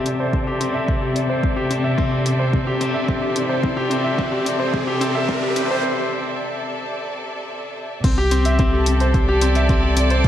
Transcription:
Already playing: string section C3 A4 D5 E5, grand piano C4 G4 E5, riser
0.06 grand piano C4, closed hi-hat
0.20 grand piano C5
0.33 grand piano C4, kick
0.47 grand piano G4
0.60 grand piano C4, closed hi-hat
0.74 grand piano E5
0.88 grand piano C4, kick
1.02 grand piano G4
1.15 grand piano C4, closed hi-hat
1.29 grand piano C5
1.43 grand piano C4, kick
1.56 grand piano G4
1.70 grand piano C4, closed hi-hat
1.84 grand piano E5
1.98 grand piano C4, kick
2.11 grand piano G4
2.25 grand piano C4, closed hi-hat
2.39 grand piano C5
2.53 grand piano C4, kick
2.67 grand piano G4
2.81 grand piano C4, closed hi-hat
2.94 grand piano E5
3.08 grand piano C4, kick
3.22 grand piano G4
3.36 grand piano C4, closed hi-hat
3.49 grand piano C5
3.63 grand piano C4, kick
3.77 grand piano G4
3.90 grand piano C4, closed hi-hat
4.04 grand piano E5
4.18 grand piano C4, kick
4.32 grand piano G4
4.45 grand piano C4, closed hi-hat
4.59 grand piano C5
4.73 grand piano C4, kick
4.87 grand piano G4
5.01 grand piano C4, closed hi-hat
5.15 grand piano E5
5.28 grand piano C4, kick
5.42 grand piano G4
5.56 grand piano C4, closed hi-hat
5.70 grand piano C5
8.04 sub bass C2, grand piano C4, kick, closed hi-hat, crash
8.18 grand piano G4
8.31 grand piano C4, closed hi-hat
8.45 grand piano E5, closed hi-hat
8.59 grand piano C4, kick, closed hi-hat
8.70 grand piano G4, string section A4
8.86 grand piano C4, closed hi-hat
9.00 grand piano C5, closed hi-hat
9.14 grand piano C4, kick, closed hi-hat
9.21 string section D5
9.28 grand piano G4
9.41 grand piano C4, closed hi-hat
9.55 grand piano E5, closed hi-hat
9.69 grand piano C4, kick, closed hi-hat
9.83 grand piano G4
9.97 grand piano C4, closed hi-hat
10.10 grand piano C5, closed hi-hat
10.24 kick, closed hi-hat

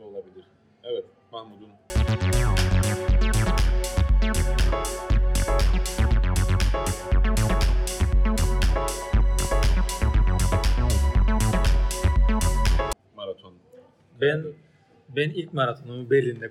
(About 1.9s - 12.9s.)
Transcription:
Already playing: ambient pad F#4 C#5 A5
1.95 analog synth bass C#2, acid bass A2
2.08 acid bass A2
2.20 acid bass F#2
2.33 analog synth bass F#1, acid bass B2, open hi-hat
2.45 acid bass F#2
2.58 acid bass F#2, clap
2.71 analog synth bass F#1, acid bass F#2
2.83 acid bass G#2, open hi-hat
3.08 analog synth bass F#1, acid bass F#2, kick
3.21 acid bass A3
3.34 acid bass A2, open hi-hat
3.46 analog synth bass F#1, acid bass F#3, grand piano E4 G#4 A4 C#5
3.59 acid bass E2, kick, clap
3.84 open hi-hat
3.97 analog synth bass C#2, acid bass F#2
4.09 kick
4.22 acid bass A3
4.34 analog synth bass F#1, acid bass E2, open hi-hat
4.60 acid bass E2, kick, clap
4.72 analog synth bass F#1, grand piano E4 G#4 A4 C#5
4.85 open hi-hat
5.10 analog synth bass F#1, acid bass A2, kick
5.35 acid bass F#1, open hi-hat
5.48 analog synth bass F#1, grand piano E4 G#4 A4 C#5
5.60 acid bass E2, kick, clap
5.73 acid bass F#3
5.86 open hi-hat
5.98 analog synth bass C#2, acid bass A2
6.11 acid bass A2, kick
6.23 acid bass F#2
6.36 analog synth bass F#1, acid bass F#2, kick, open hi-hat
6.49 acid bass F#2
6.61 acid bass F#2, kick, clap
6.74 analog synth bass F#1, grand piano E4 G#4 A4 C#5
6.86 acid bass F#2, open hi-hat
7.12 analog synth bass F#1, acid bass F#2, kick
7.24 acid bass A3
7.31 ambient pad B5
7.37 acid bass A2, open hi-hat
7.49 analog synth bass F#1, acid bass F#3, grand piano E4 G#4 A4 C#5
7.62 acid bass E2, kick, clap
7.87 open hi-hat
8.00 analog synth bass C#2, acid bass F#2
8.12 kick
8.25 acid bass A3
8.38 analog synth bass F#1, acid bass E2, open hi-hat
8.63 acid bass E2, kick, clap
8.76 analog synth bass F#1, grand piano E4 G#4 A4 C#5
8.88 open hi-hat
9.13 analog synth bass F#1, acid bass A2, kick
9.39 acid bass F#1, open hi-hat
9.51 analog synth bass F#1, grand piano E4 G#4 A4 C#5
9.64 acid bass E2, kick, clap
9.76 acid bass F#3
9.89 open hi-hat
10.02 analog synth bass C#2, acid bass A2
10.14 acid bass A2, kick
10.27 acid bass F#2
10.39 analog synth bass F#1, acid bass F#2, kick, open hi-hat
10.52 acid bass F#2, grand piano E4 G#4 A4 C#5
10.65 acid bass F#2, kick, clap
10.77 analog synth bass C#2, acid bass B2
10.90 acid bass F#2, open hi-hat
11.15 analog synth bass F#1, acid bass F#2, kick
11.28 acid bass A3
11.40 acid bass A2, open hi-hat
11.53 analog synth bass F#1, acid bass F#3, grand piano E4 G#4 A4 C#5
11.65 acid bass E2, kick, clap
11.91 open hi-hat
12.03 analog synth bass C#2, acid bass F#2
12.16 kick
12.29 acid bass A3
12.41 analog synth bass F#1, acid bass E2, open hi-hat
12.66 acid bass E2, kick, clap
12.79 analog synth bass F#1, grand piano E4 G#4 A4 C#5

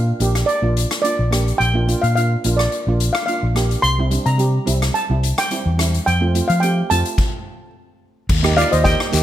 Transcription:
Already playing: fingered electric bass A#2, steel pan F4 F5
0.20 fingered electric bass A#1, steel pan A#3 D4 G4, closed hi-hat
0.35 cross-stick, closed hi-hat
0.46 steel pan D5, closed hi-hat
0.62 fingered electric bass A#1, steel pan A#3 D4 F4
0.77 closed hi-hat
0.91 cross-stick, closed hi-hat
1.02 steel pan A#3 D4 F4 D5, closed hi-hat
1.19 fingered electric bass A#1
1.31 steel pan A#3 D4 G4, cross-stick, closed hi-hat
1.48 closed hi-hat
1.58 fingered electric bass A#1, steel pan G5, closed hi-hat
1.74 steel pan A#3 D4 F4
1.87 steel pan A#3 D4 F4, closed hi-hat
2.02 fingered electric bass A#2, steel pan F5, closed hi-hat
2.15 steel pan A#3 D4 F4 F5, closed hi-hat
2.44 fingered electric bass A#1, steel pan A#3 D4 F4, closed hi-hat
2.57 steel pan D5, cross-stick, closed hi-hat
2.72 closed hi-hat
2.87 fingered electric bass A#1, steel pan A#3 D4 F4
3.00 closed hi-hat
3.13 steel pan F5, cross-stick, closed hi-hat
3.26 steel pan A#3 D4 F4 F5, closed hi-hat
3.43 fingered electric bass A#1
3.55 steel pan A#3 D4 G4, cross-stick, closed hi-hat
3.71 closed hi-hat
3.82 fingered electric bass C2, steel pan C6, closed hi-hat
3.98 steel pan G3 C4 E4
4.11 steel pan G3 C4 D4, closed hi-hat
4.26 fingered electric bass C3, steel pan A#5, closed hi-hat
4.38 steel pan G3 C4 G4, closed hi-hat
4.66 fingered electric bass C2, steel pan G3 C4 E4, closed hi-hat
4.82 cross-stick, closed hi-hat
4.94 steel pan A5, closed hi-hat
5.09 fingered electric bass C2, steel pan G3 C4 E4
5.23 closed hi-hat
5.38 steel pan G5, cross-stick, closed hi-hat
5.51 steel pan G3 C4 E4, closed hi-hat
5.66 fingered electric bass E2
5.78 steel pan G3 C4 E4, cross-stick, closed hi-hat
5.94 closed hi-hat
6.06 fingered electric bass F2, steel pan G5, closed hi-hat
6.21 steel pan A3 C4 F4
6.34 steel pan A3 C4 F4, closed hi-hat
6.48 fingered electric bass F3, steel pan F5, closed hi-hat
6.60 steel pan A3 C4 G4 G5, closed hi-hat
6.90 fingered electric bass F2, steel pan A3 C4 F4 A5, closed hi-hat
7.05 closed hi-hat
7.18 kick, crash
8.29 fingered electric bass D#2, kick, crash, long guiro
8.43 steel pan A#3 D#4 G4, cross-stick
8.57 steel pan A#3 D#4 F4 D5 F5, closed hi-hat
8.71 fingered electric bass D#2, steel pan C5 D#5, closed hi-hat
8.84 steel pan A#3 D#4 G4 D#5 G5, kick, closed hi-hat, short guiro
9.00 cross-stick
9.12 fingered electric bass D#2, steel pan A#3 D#4 G4, closed hi-hat, short guiro

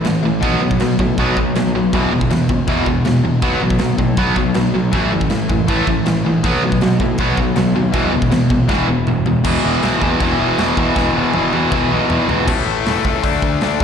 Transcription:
0.04 picked electric bass A1, distorted electric guitar A2 E3, snare, crash
0.23 picked electric bass A1, distorted electric guitar A2 E3
0.40 picked electric bass B1, distorted electric guitar B2 F#3 B3, kick, crash
0.61 picked electric bass A1, distorted electric guitar B2 F#3
0.71 kick
0.80 picked electric bass B2, distorted electric guitar B2 F#3, snare, crash
0.99 picked electric bass A2, distorted electric guitar B2 F#3, kick
1.18 picked electric bass B1, distorted electric guitar B2 F#3 B3, kick, crash
1.37 picked electric bass B1, distorted electric guitar B2 F#3, kick
1.55 picked electric bass B1, distorted electric guitar B2 F#3, snare, crash
1.74 picked electric bass B1, distorted electric guitar B2 F#3
1.93 picked electric bass E1, distorted electric guitar E2 B2 E3, kick, crash
2.12 picked electric bass C#2, distorted electric guitar E2 B2
2.21 kick
2.30 distorted electric guitar E2 B2, picked electric bass E2, snare, crash
2.49 picked electric bass C#2, distorted electric guitar E2 B2, kick
2.67 picked electric bass E1, distorted electric guitar E2 B2 E3, kick, crash
2.86 picked electric bass E1, distorted electric guitar E2 B2, kick
3.05 picked electric bass E1, distorted electric guitar E2 B2, snare, crash
3.24 picked electric bass E1, distorted electric guitar E2 B2
3.42 picked electric bass B1, distorted electric guitar B2 F#3 B3, kick, crash
3.60 picked electric bass A1, distorted electric guitar B2 F#3
3.70 kick
3.79 distorted electric guitar B2 F#3, picked electric bass B2, snare, crash
3.98 picked electric bass A2, distorted electric guitar B2 F#3, kick
4.17 picked electric bass B1, distorted electric guitar B2 F#3 B3, kick, crash
4.36 picked electric bass B1, distorted electric guitar B2 F#3, kick
4.54 picked electric bass B1, distorted electric guitar B2 F#3, snare, crash
4.74 picked electric bass B1, distorted electric guitar B2 F#3
4.92 picked electric bass A1, distorted electric guitar A2 E3 A3, kick, crash
5.11 picked electric bass F#1, distorted electric guitar A2 E3
5.21 kick
5.30 distorted electric guitar A2 E3, picked electric bass A2, snare, crash
5.49 picked electric bass F#2, distorted electric guitar A2 E3, kick
5.67 picked electric bass A1, distorted electric guitar A2 E3 A3, kick, crash
5.86 picked electric bass A1, distorted electric guitar A2 E3, kick
6.05 picked electric bass A1, distorted electric guitar A2 E3, snare, crash
6.25 picked electric bass A#1, distorted electric guitar A2 E3
6.43 picked electric bass B1, distorted electric guitar B2 F#3 B3, kick, crash
6.63 picked electric bass A1, distorted electric guitar B2 F#3
6.72 kick
6.81 distorted electric guitar B2 F#3, picked electric bass B2, snare, crash
7.00 picked electric bass A2, distorted electric guitar B2 F#3, kick
7.18 picked electric bass B1, distorted electric guitar B2 F#3 B3, kick, crash
7.37 picked electric bass B1, distorted electric guitar B2 F#3, kick
7.56 picked electric bass B1, distorted electric guitar B2 F#3, snare, crash
7.75 picked electric bass D#2, distorted electric guitar B2 F#3
7.92 picked electric bass E1, distorted electric guitar E2 B2 E3, kick, crash
8.11 picked electric bass C#2, distorted electric guitar E2 B2
8.22 kick
8.30 distorted electric guitar E2 B2, picked electric bass E2, snare, crash
8.50 picked electric bass C#2, distorted electric guitar E2 B2, kick
8.68 picked electric bass E1, distorted electric guitar E2 B2 E3, kick, snare
8.88 picked electric bass E1, distorted electric guitar E2 B2
9.07 picked electric bass E1, distorted electric guitar E2 B2, mid tom
9.26 picked electric bass E1, distorted electric guitar E2 B2, floor tom
9.44 picked electric bass E1, distorted electric guitar E2 B2 E3, kick, crash
9.64 picked electric bass E1, distorted electric guitar E2 B2 E3
9.82 picked electric bass B1, distorted electric guitar E2 B2 E3, snare, crash
10.02 picked electric bass E1, distorted electric guitar E2 B2 E3, kick
10.20 picked electric bass E1, distorted electric guitar E2 B2 E3, kick, crash
10.39 picked electric bass E1, distorted electric guitar E2 B2 E3
10.58 picked electric bass E1, distorted electric guitar E2 B2 E3, snare, crash
10.77 picked electric bass E2, distorted electric guitar E2 B2 E3, kick
10.95 picked electric bass E1, distorted electric guitar E2 B2 E3, kick, snare
11.15 distorted electric guitar E2 B2 E3
11.33 picked electric bass E1, distorted electric guitar E2 B2 E3, high tom
11.53 picked electric bass E1, distorted electric guitar E2 B2 E3, high tom
11.71 picked electric bass E1, distorted electric guitar E2 B2 E3, kick, mid tom
11.91 picked electric bass B1, distorted electric guitar E2 B2 E3
12.09 distorted electric guitar E2 B2 E3, picked electric bass E2, floor tom
12.29 picked electric bass C#2, distorted electric guitar E2 B2 E3, floor tom
12.47 picked electric bass A1, distorted electric guitar A2 E3 A3, kick, crash
12.66 picked electric bass A1
12.86 picked electric bass E1, distorted electric guitar A2 E3 A3, snare, open hi-hat
13.05 picked electric bass C#2, distorted electric guitar A2 E3 A3, kick
13.23 picked electric bass D2, distorted electric guitar D3 A3 D4, kick, open hi-hat
13.42 picked electric bass D2, kick
13.61 picked electric bass D2, distorted electric guitar D3 A3 D4, snare, open hi-hat

